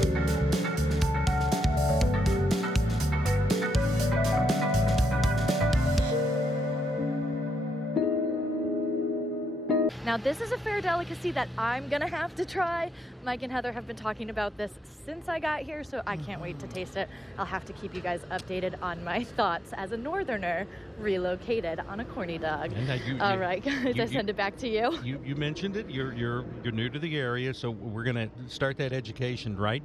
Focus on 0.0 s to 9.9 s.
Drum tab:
CC |----------------|----------------|----------------|x---------------|
HH |x-x-x-x-x-x-x-o-|x-x-x-x-x-x-x-o-|x-x-x-x-x-x-x-o-|----------------|
SD |--o-o--o--ooo---|--o-o--o----o---|--o-o--o---oo---|----------------|
BD |o-------o-o--o--|o-o---o-------o-|--------o-o---o-|o---------------|

CC |----------------|
HH |----------------|
SD |----------------|
BD |----------------|